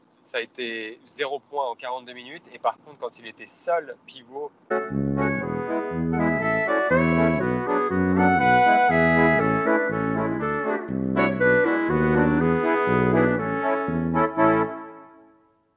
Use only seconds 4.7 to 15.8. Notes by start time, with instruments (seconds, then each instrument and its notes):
Already playing: clarinet A4
4.91 tuba C#2
5.16 accordion A3 C#4 F#4
5.21 clarinet C#5
5.40 tuba E1, trumpet B3, clarinet G#4
5.67 accordion G#3 B3 E4
5.91 tuba E2
6.12 trumpet A4, clarinet F#5
6.16 accordion G#3 B3 E4, trumpet G#4, clarinet E5
6.39 tuba A1, trumpet A4
6.43 clarinet E5
6.66 accordion A3 C#4 E4, trumpet F#4, clarinet D5
6.90 tuba E2, trumpet E4, clarinet C#5
7.16 accordion A3 C#4 E4
7.40 tuba B1, trumpet B3, clarinet F#4
7.66 accordion F#3 B3 D4, trumpet B3, clarinet G#4
7.89 tuba F#2, trumpet B3, clarinet F#4
8.14 accordion F#3 B3 D4, trumpet A4
8.19 clarinet F#5
8.39 tuba B1, trumpet B4, clarinet F#5
8.65 accordion G#3 B3 E4
8.89 tuba E2, trumpet G#4, clarinet E5
9.15 accordion G#3 B3 E4
9.39 tuba A1, trumpet C#4, clarinet A4
9.65 accordion A3 C#4 E4, trumpet D4, clarinet B4
9.89 tuba A1, trumpet C#4, clarinet A4
10.15 trumpet G#3, accordion A3 C#4 E4, clarinet E4
10.39 tuba D2, trumpet D4, clarinet A4
10.64 accordion A3 D4 F#4
10.88 tuba C2
11.14 accordion A3 D4 F#4, trumpet E4
11.19 clarinet C#5
11.39 tuba B1, trumpet D4, clarinet B4
11.64 accordion B3 D4 F#4, clarinet E4
11.68 trumpet G#3
11.88 tuba D#2, trumpet B3, clarinet F#4
12.13 trumpet F#3, accordion B3 D4 F#4
12.19 clarinet D4
12.38 tuba E2, trumpet B3, clarinet G#4
12.62 accordion B3 E4 G#4
12.87 tuba B1
13.11 accordion B3 E4 G#4, trumpet D4
13.16 clarinet B4
13.37 tuba A1, trumpet C#4, clarinet A4
13.62 accordion C#4 E4 A4
13.87 tuba E2
14.13 accordion C#4 E4 A4
14.37 tuba A1, accordion C#4 E4 A4, trumpet C#4, clarinet A4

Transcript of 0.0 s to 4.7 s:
ça a été 0 points en 42 minutes. Et par contre, quand il était seul pivot